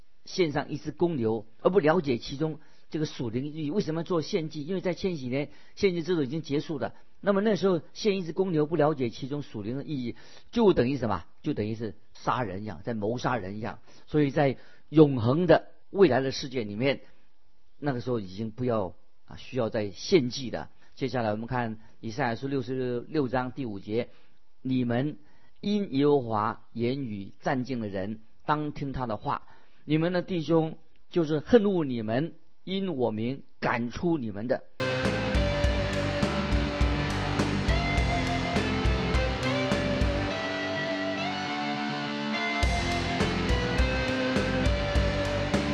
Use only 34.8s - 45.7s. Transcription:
Already playing: C3 G3 C5
34.89 G3 C4
35.03 A1 C3 G3, snare, ride
35.08 C4
35.33 G1 G2 D3 G3 D5, kick, ride
35.48 D3 G3
35.63 G1 G2 D3 G3, kick, ride
35.78 D3 G3
35.92 G1, ride
36.07 D3 G3
36.20 D2 G2 D3 G3, snare, ride
36.50 G2 D3 G3, kick, ride
36.64 D3 G3
36.80 D2, kick, ride
36.93 D3 G3
37.08 G1 G2 D3 G3, ride
37.22 D3 G3
37.35 G1 G2 D3 G3, snare
37.39 ride
37.66 G1 G2 D3 G3, kick, ride
37.70 F5
37.81 D3 G3
37.96 F1 F2 C3 F3, kick, ride
38.10 C3 F3
38.27 ride
38.39 C3 F3
38.53 F1 F2 C3 F3 A4, snare, ride
38.83 C2 F2 C3 F3, kick, ride
38.97 C3 F3
39.12 C2 C3 G3 C4 C5, kick, ride
39.26 G3 C4
39.42 C3 G3 C4 D5, ride
39.56 G3 C4
39.71 F#1 C3 G3 C4, snare, ride
40.01 G1 G2 D3 G3, kick, ride
40.15 D3 G3
40.29 G2 D3 G3 E5
40.43 D3 G3
40.73 D3 G3
40.87 G2 D3 G3
41.16 G2 D3 G3 F#5
41.31 D3 G3
41.45 D3 A3 D4
41.61 A3 D4
41.74 D3 A3 D4
41.89 A3 D4
42.04 D3 A3 D4
42.33 D3 A3 D4 F5
42.48 A3 D4
42.62 F1 F2 C3 F3, kick, crash
42.76 C3 F3
42.91 ride
43.04 C3 F3
43.19 F1 F2 C3 F3 A4, snare, ride
43.48 B1 F2 C3 F3 B4, kick, ride
43.64 C3 F3
43.78 C2 C3 G3 C4 C5, kick, ride
43.93 G3 C4
44.07 C3 G3 C4, ride
44.22 G3 C4
44.36 F#1 C3 G3 C4, snare, ride
44.64 G1 G2 D3 D5, kick, ride
44.68 G3
44.80 D3 G3
44.94 G1 G2 D3 G3, kick, ride
45.08 D3 G3
45.24 G1, ride
45.37 D3 G3
45.51 D2 G2 D3 G3, snare, ride

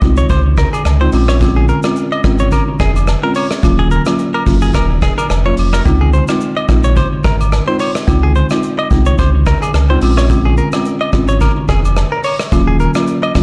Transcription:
0.02 C2 G#3 C4 D#4 F4, kick, shaker
0.17 C#5, shaker
0.29 C#2 C5, kick, high agogo, shaker
0.57 A#4, kick, cross-stick, shaker
0.73 G#4, high agogo, shaker
0.85 C#2, cross-stick, low woodblock, shaker
1.00 G#3 C4 D#4 F4 C5
1.12 A#1 G#3 C4 C#4 F4, open hi-hat, high agogo, shaker
1.28 C#5, cross-stick, shaker
1.41 G#3 C4 C#4 F4, kick, hi-hat pedal, high agogo, shaker
1.56 G#4
1.68 A#4, shaker
1.83 G#3 C4 C#4 F4, cross-stick, high agogo, shaker
1.96 shaker
2.12 D#5, high agogo
2.24 G#1 G#3 C4 C#4 F4, kick, cross-stick, shaker
2.39 C#5, shaker
2.51 A#4, kick, high agogo, shaker
2.79 F1 G#4, kick, cross-stick, shaker
2.96 high agogo, shaker
3.07 cross-stick, low woodblock, shaker
3.23 G#3 C4 C#4 F4 A#4
3.35 C#5, open hi-hat, high agogo, shaker
3.51 cross-stick, shaker
3.63 D#1 F#3 A#3 C#4 F4, kick, hi-hat pedal, high agogo, shaker
3.79 G#4
3.91 A#4, shaker
4.06 F#3 A#3 C#4 F4, cross-stick, high agogo, shaker
4.19 shaker
4.34 A#4, high agogo
4.46 F#1 F#3 A#3 C#4 F4, kick, open hi-hat, shaker
4.61 G#4, shaker
4.74 D#1 A#4, kick, cross-stick, hi-hat pedal, high agogo, shaker
5.02 G#4, kick, cross-stick, shaker
5.18 A#4, high agogo, shaker
5.30 F1, cross-stick, low woodblock, shaker
5.45 F#3 A#3 C#4 F4 C#5
5.57 F1, open hi-hat, high agogo, shaker
5.73 A#4, cross-stick, shaker
5.85 C#2 G#3 C4 D#4 F4, kick, hi-hat pedal, high agogo, shaker
6.01 G#4
6.13 C5, shaker
6.28 G#3 C4 D#4 F4, cross-stick, high agogo, shaker
6.41 shaker
6.57 D#5, high agogo
6.69 A#1 G#3 C4 D#4 F4, kick, cross-stick, shaker
6.83 C#5, shaker
6.96 C5, kick, high agogo, shaker
7.24 G#1 A#4, kick, cross-stick, shaker
7.41 high agogo, shaker
7.52 cross-stick, low woodblock, shaker
7.67 G#3 C4 D#4 F4 C5
7.79 C#5, open hi-hat, high agogo, shaker
7.95 cross-stick, shaker
8.07 C#2 G#3 C4 D#4 F4, kick, hi-hat pedal, high agogo, shaker
8.23 G#4
8.35 C5, shaker
8.50 G#3 C4 D#4 F4, cross-stick, high agogo, shaker
8.63 shaker
8.79 D#5, high agogo
8.91 C2 G#3 C4 D#4 F4, kick, shaker
9.06 C#5, shaker
9.18 C#2 C5, kick, high agogo, shaker
9.46 A#4, kick, cross-stick, shaker
9.62 G#4, high agogo, shaker
9.74 C#2, cross-stick, low woodblock, shaker
9.89 G#3 C4 D#4 F4 C5
10.01 A#1 G#3 C4 C#4 F4, open hi-hat, high agogo, shaker
10.17 C#5, cross-stick, shaker
10.30 G#3 C4 C#4 F4, kick, hi-hat pedal, high agogo, shaker
10.45 G#4
10.57 A#4, shaker
10.72 G#3 C4 C#4 F4, cross-stick, high agogo, shaker
10.85 shaker
11.01 D#5, high agogo
11.13 G#1 G#3 C4 C#4 F4, kick, cross-stick, shaker
11.28 C#5, shaker
11.41 A#4, kick, high agogo, shaker
11.68 F1 G#4, kick, cross-stick, shaker
11.85 high agogo, shaker
11.97 cross-stick, low woodblock, shaker
12.12 A#4
12.24 C#5, open hi-hat, high agogo, shaker
12.39 cross-stick, shaker
12.52 D#1 F#3 A#3 C#4 F4, kick, hi-hat pedal, high agogo, shaker
12.67 G#4
12.80 A#4, shaker
12.94 F#3 A#3 C#4 F4, cross-stick, high agogo, shaker
13.07 shaker
13.23 D#5, high agogo
13.35 F#1 F#3 A#3 C#4 F4, kick, cross-stick, open hi-hat, shaker

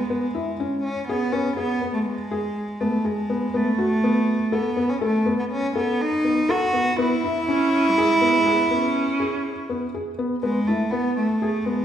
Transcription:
Already playing: G#3
0.10 B3
0.35 E4
0.60 C#4
0.84 C#4
1.08 B3 G#4
1.32 B3 C#4
1.57 B3 G#4
1.82 B3
1.94 A3
2.06 G#3
2.31 G#4
2.81 A3 B3
3.05 G#3 G#4
3.30 B3
3.54 A3 B3
3.78 F#4
4.04 B3
4.52 B3 A4
4.77 B3
4.89 C#4
5.01 A3 A4
5.26 B3
5.39 B3
5.52 C#4
5.76 B3 A4
6.01 D#4
6.24 B3
6.49 F#4 A4
6.73 B3
6.99 B3 E4
7.24 E4
7.47 C#4
7.89 G3
7.96 G#3 G#4
8.21 B3
8.45 B3 G#4
8.71 B3 C#4
9.20 G#4
9.70 B3
9.94 G#4
10.19 B3
10.43 G#3 B3
10.68 A3 E4
10.91 B3
11.16 A3
11.42 G#4
11.65 G#3 B3

